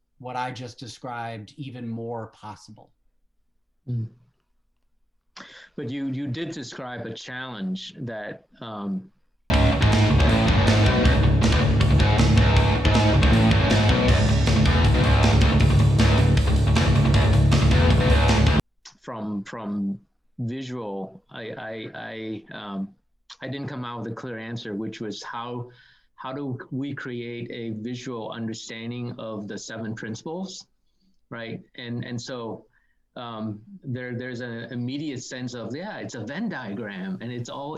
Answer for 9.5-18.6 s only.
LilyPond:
<<
  \new Staff \with { instrumentName = "Distorted electric guitar" } { \clef bass \time 4/4 \key cis \minor \tempo 4 = 158 cis,8 r16 gis,8. cis,16 cis,16 a,8 g,16 fis,16 gis,8 b,8 | cis,16 cis,16 cis,8 cis,16 e,16 cis,8 cis,16 cis,16 gis,8 cis,8 cis,8~ | cis,8 r16 gis,8. cis,16 cis,16 a,8 g,16 fis,16 gis,8 b,8 | cis,16 cis,16 cis,8 cis,16 cis,16 e,8 cis,16 b,16 cis,8. cis,16 d,16 cis,16 |
cis,16 cis,16 cis,8 cis,8 cis,8 r16 cis,8 cis,16 e,16 cis,16 cis,16 cis,16 | cis,16 cis,16 cis,8 cis,16 cis,16 e,8 cis,16 b,16 cis,8. cis,16 d,16 r16 | }
  \new Staff \with { instrumentName = "Picked electric bass" } { \clef bass \time 4/4 \key cis \minor cis,,8 r16 gis,,8. cis,,16 cis,,16 a,,8 g,,16 fis,,16 gis,,8 b,,8 | cis,,16 cis,,16 cis,,8 cis,,16 e,,16 cis,,8 cis,,16 cis,,16 gis,,8 cis,,8 cis,,8~ | cis,,8 r16 gis,,8. cis,,16 cis,,16 a,,8 g,,16 fis,,16 gis,,8 b,,8 | cis,,16 cis,,16 cis,,8 cis,,16 cis,,16 e,,8 cis,,16 b,,16 cis,,8. cis,,16 d,,16 cis,,16 |
cis,,16 cis,,16 cis,,8 cis,,8 cis,,8 r16 cis,,8 cis,,16 e,,16 cis,,16 cis,,16 cis,,16 | cis,,16 cis,,16 cis,,8 cis,,16 cis,,16 e,,8 cis,,16 b,,16 cis,,8. cis,,16 d,,16 cis,,16 | }
  \new DrumStaff \with { instrumentName = "Drums" } \drummode { \time 4/4 <hho bd>8. bd16 <hho sn>8. bd16 hho8 bd8 <hho sn>8 bd8 | <hho bd>4 <hho sn>16 bd8. <hho bd>8 bd8 <hho sn>8 bd8 | <hho bd>8. bd16 <hho sn>8. bd16 hho8 bd8 <hho sn>8 bd8 | <cymc bd>8 hho8 <hho sn>8 <hho bd>8 <hho bd>8 hho8 <hho sn>8 <hho bd>8 |
<hho bd>8 hho8 <hho sn>8 hho8 <hho bd>8 hho8 <hho sn>8 hho8 | <hho bd>8 hho8 <hho sn>8 <hho bd>8 <hho bd>8 hho8 <hho sn>8 <hho bd>8 | }
>>